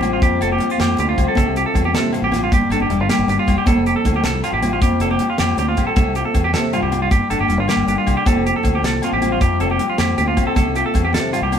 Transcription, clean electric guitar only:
Already playing: G4
0.13 F4
0.23 G4
0.42 A4
0.52 G4
0.71 F4
0.81 G4
1.00 G4
1.09 F4
1.28 A4
1.38 A4
1.57 G4
1.66 A4
1.85 G4
1.95 A4
2.14 muted clean electric guitar stroke
2.24 G4
2.44 F4
2.54 G4
2.72 A4
2.82 G4
3.01 F4
3.10 G4
3.29 G4
3.39 F4
3.58 G4
3.67 A4
3.87 G4
3.96 A4
4.16 G4
4.25 A4
4.44 F4
4.54 G4
4.73 F4
4.82 G4
5.01 A4
5.11 G4
5.30 F4
5.39 G4
5.59 G4
5.68 F4
5.87 A4
5.96 A4
6.16 G4
6.25 A4
6.44 G4
6.54 A4
6.73 F4
6.83 G4
7.02 F4
7.11 G4
7.30 A4
7.41 G4
7.60 F4
7.69 G4
7.89 G4
7.98 F4
8.17 G4
8.27 A4
8.46 G4
8.56 A4
8.75 G4
8.85 A4
9.04 F4
9.13 G4
9.32 F4
9.42 G4
9.61 A4
9.71 G4
9.89 F4
9.99 G4
10.18 G4
10.28 F4
10.47 A4
10.56 A4
10.76 G4
10.86 A4
11.05 G4
11.14 A4
11.33 F4
11.43 G4

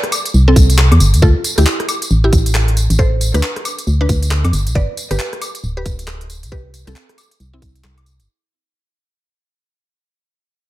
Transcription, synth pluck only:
0.48 C4 A4
1.22 F4 A4
1.58 E4 G4
2.24 E4 G4
2.99 A4 C5
3.34 D4 B4
4.01 D4 B4
4.75 B4 D5
5.11 G4 B4
5.77 G4 B4
6.52 G4 B4
6.87 C4 A4
7.53 C4 E4

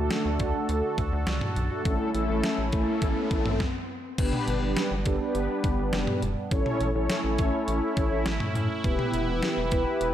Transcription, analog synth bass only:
0.25 D2
0.40 D2
0.69 D2
0.98 D2
1.13 D2
1.27 C#2
1.56 B1
1.85 A1
2.15 A1
2.29 A1
2.58 A1
2.73 A1
3.02 A1
3.31 A1
3.46 A1
4.18 G1
4.47 G1
4.62 G1
4.91 G1
5.06 G1
5.35 G1
5.64 G1
5.78 G1
5.93 F#1
6.22 E1
6.51 A1
6.81 A1
6.95 A1
7.24 A1
7.39 A1
7.68 A1
7.97 A1
8.12 A1
8.26 A1
8.55 A2
8.84 E1
9.14 E1
9.28 E1
9.57 E1
9.72 E1
10.01 E1

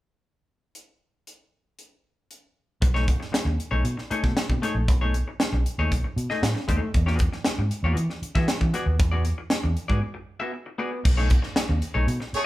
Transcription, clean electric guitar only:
2.82 muted clean electric guitar stroke
2.94 A3 D#4 G#4 C#5
3.07 muted clean electric guitar stroke
3.20 muted clean electric guitar stroke
3.32 muted clean electric guitar stroke
3.45 muted clean electric guitar stroke
3.71 A3 D#4 G#4 C#5
3.84 muted clean electric guitar stroke
3.97 muted clean electric guitar stroke
4.11 A3 D#4 G#4 C#5
4.24 muted clean electric guitar stroke
4.36 muted clean electric guitar stroke
4.50 muted clean electric guitar stroke
4.62 A3 D#4 G#4 C#5
4.76 muted clean electric guitar stroke
4.88 muted clean electric guitar stroke
5.01 A3 D#4 G#4 C#5
5.15 muted clean electric guitar stroke
5.28 muted clean electric guitar stroke
5.40 muted clean electric guitar stroke
5.53 muted clean electric guitar stroke
5.79 A3 D#4 G#4 C#5
5.92 muted clean electric guitar stroke
6.04 muted clean electric guitar stroke
6.30 A3 D#4 G#4 D#5
6.42 muted clean electric guitar stroke
6.55 muted clean electric guitar stroke
6.68 A3 D#4 G#4 C#5
6.81 muted clean electric guitar stroke
6.95 muted clean electric guitar stroke
7.06 B3 F#4 G#4 D5
7.20 muted clean electric guitar stroke
7.33 muted clean electric guitar stroke
7.46 muted clean electric guitar stroke
7.59 muted clean electric guitar stroke
7.84 B3 F#4 G#4 D5
7.97 muted clean electric guitar stroke
8.10 muted clean electric guitar stroke
8.35 B3 F#4 G#4 E5
8.49 muted clean electric guitar stroke
8.61 muted clean electric guitar stroke
8.74 B3 F#4 G#4 D5
8.86 muted clean electric guitar stroke
8.99 muted clean electric guitar stroke
9.12 B3 F#4 G#4 D5
9.25 muted clean electric guitar stroke
9.38 muted clean electric guitar stroke
9.51 muted clean electric guitar stroke
9.63 muted clean electric guitar stroke
9.88 B3 F#4 G#4 D5
10.01 muted clean electric guitar stroke
10.14 muted clean electric guitar stroke
10.40 B3 F#4 G#4 E5
10.53 muted clean electric guitar stroke
10.66 muted clean electric guitar stroke
10.78 B3 F#4 G#4 D5
10.92 muted clean electric guitar stroke
11.04 muted clean electric guitar stroke
11.17 A3 D#4 G#4 C#5
11.29 muted clean electric guitar stroke
11.42 muted clean electric guitar stroke
11.56 muted clean electric guitar stroke
11.69 muted clean electric guitar stroke
11.94 A3 D#4 G#4 C#5
12.07 muted clean electric guitar stroke
12.20 muted clean electric guitar stroke

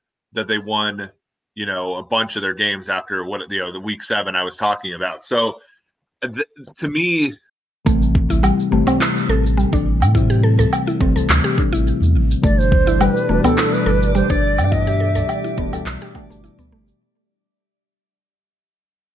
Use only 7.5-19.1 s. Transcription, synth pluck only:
7.86 A3
8.30 E4
8.43 G3
8.72 A3
8.87 C4
9.01 E4
9.29 A4
9.57 G3
9.73 D4
10.15 E4
10.30 G4
10.43 A4
10.59 A4
10.87 E4
11.01 C4
11.16 A4
11.44 G4
11.58 D4
11.73 E4
12.43 A3
12.87 E4
13.01 G3
13.29 A3
13.44 B3
13.58 E4
13.86 A4
14.15 G3
14.30 D4
14.72 E4
14.87 G4
15.00 A4
15.15 A4
15.44 E4
15.58 B3
15.73 A4
16.02 G4
16.15 A3
16.30 A3
16.44 E4
16.59 B3
16.72 A3

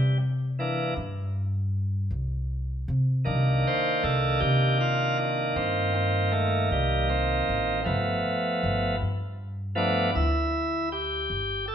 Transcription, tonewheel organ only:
Already playing: G3
0.59 E3 A#3 D4
3.25 D#3 A#3 D4
3.67 C5
4.04 A4
4.40 G4
4.81 F4
5.18 D4
5.56 C4
5.95 C4
6.32 A3
6.72 G3
7.10 C4
7.85 F3 A3 B3
9.75 F3 A3 B3 D4
10.15 E4
10.92 G4
11.68 A4

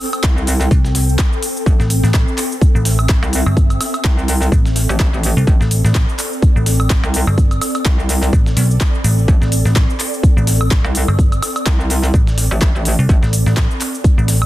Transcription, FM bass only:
0.71 C2
1.80 A1
2.04 A1
2.75 A1
3.46 G1
4.52 A1
5.37 C2
5.61 A1
5.85 A1
6.56 A1
7.27 G1
8.33 A1
8.57 B1
9.04 A1
9.42 A1
9.65 A1
10.37 A1
11.08 G1
12.14 A1
12.99 C2
13.23 A1
13.46 A1
14.18 A1

